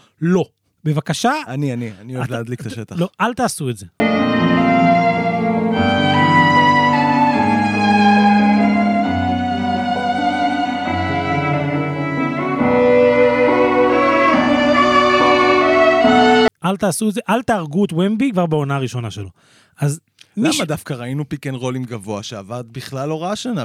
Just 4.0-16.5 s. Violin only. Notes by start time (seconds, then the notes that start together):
4.00 D#5
4.57 F5
5.74 G5
6.14 B5
6.93 A5
7.33 G#5
8.59 F5
9.04 F#5
12.60 B4
13.90 C#5
14.33 D5
15.61 E5
16.03 F#5